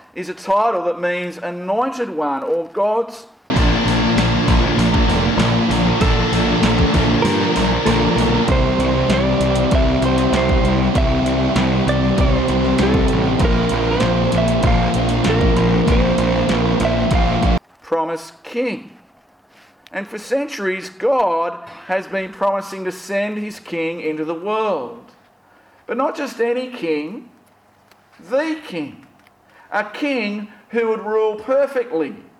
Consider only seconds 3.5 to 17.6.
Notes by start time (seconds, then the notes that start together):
3.56 A#1 A#2 D3 F3 A#3 D4 A#4, kick, open hi-hat
3.85 A#1 A#2 F3, open hi-hat
3.89 A#3
4.02 F3 A#3 D4 A#4
4.16 A#1 A#2 D3 F3 A#3 D4 A#4, snare, open hi-hat
4.31 F3 A#3
4.47 A#1 A#2 F3 A#3 D4 A#4, kick, open hi-hat
4.62 F3 A#3, muted overdriven electric guitar stroke
4.78 A#1, open hi-hat
4.93 F3 A#3 D4 A#4, kick
5.08 F1, muted distorted electric guitar stroke, open hi-hat
5.25 muted overdriven electric guitar stroke
5.37 A#1 A#2 F3, snare, open hi-hat
5.41 D3 A#3 D4 A#4
5.54 F3 A#3
5.69 A#1 A#2 F3 A#3 D4 A#4, open hi-hat
5.87 F3 A#3 D4 A#4
6.01 A#1 A#2 D3 F3 A#3 D4 A4 A#4, kick, open hi-hat
6.32 A#1 A#2 F3, open hi-hat
6.36 A#3
6.47 F3 A#3 D4 A#4
6.63 A#1 A#2 D3 F3 A#3 D4 A#4, snare, open hi-hat
6.77 F3 A#3, kick, snare
6.92 A#1 A#2 F3 A#3 D4, kick, open hi-hat
6.96 A#4
7.07 A#3, muted overdriven electric guitar stroke
7.11 F3
7.22 G2 A#4, open hi-hat
7.40 F3 A#3 D4 A#4
7.55 A#1, muted distorted electric guitar stroke, open hi-hat
7.71 muted overdriven electric guitar stroke
7.86 A#1 A#2 D3 F3 A#3 D4 A4 A#4, open hi-hat
8.00 F3 A#3
8.15 B1 A#2 F3 A#3 D4, open hi-hat
8.20 A#4
8.32 F3 A#3 D4 A#4
8.48 C2 C3 E3 G3 C4 E4, kick, closed hi-hat
8.52 C5
8.78 C2, closed hi-hat
9.09 C2 C3 G3 C4, snare, closed hi-hat
9.14 D5
9.40 C2, closed hi-hat
9.56 closed hi-hat
9.71 C2 C3 E3 G3 C4 E4, kick, closed hi-hat
9.75 E5
10.01 C2 G3 C4, closed hi-hat
10.06 C5
10.18 closed hi-hat
10.32 C2 C3 G3, snare, closed hi-hat
10.36 C4 C5
10.49 kick
10.63 C2, closed hi-hat
10.93 C2 C3 E3 G3 C4 E4, kick, closed hi-hat
10.98 E5
11.22 C2
11.26 closed hi-hat
11.56 C2 C3 G3 C4, snare, closed hi-hat
11.86 C2 D5, closed hi-hat
12.16 C2 C3 E3 G3 C4 E4, kick, closed hi-hat
12.21 C5
12.47 C2 G3 C4, closed hi-hat
12.64 snare
12.78 C2 C3 G3 C4, snare, closed hi-hat
12.83 A4
12.94 kick
13.08 A1, closed hi-hat
13.39 A#1 A#2 F3 A#3 C4 F4, kick, closed hi-hat
13.45 A#4
13.69 A#1, closed hi-hat
13.91 C5
14.00 A#1 A#2 F3, snare, closed hi-hat
14.04 A#3
14.32 A#1, closed hi-hat
14.38 E5
14.48 closed hi-hat
14.63 A#1 A#2 F3 A#3, kick, closed hi-hat
14.67 C4 F4 F5
14.94 A#1 A#3, closed hi-hat
14.98 F3
15.09 closed hi-hat
15.24 A#1 A#2 F3 A#3, snare, closed hi-hat
15.30 A#4
15.41 kick
15.56 A#1, closed hi-hat
15.86 A#1 A#2 F3 A#3 C4 F4, kick, closed hi-hat
15.92 C5
16.18 A#1, closed hi-hat
16.47 A#1 A#2 F3 A#3, snare, closed hi-hat
16.58 A#4
16.80 A#1, closed hi-hat
16.85 E5
17.11 A#1 A#2 F3 A#3 C4 F4, kick, closed hi-hat
17.15 F5
17.41 A#1 F3 A#3, kick, closed hi-hat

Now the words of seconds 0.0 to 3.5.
is a title that means anointed one or God's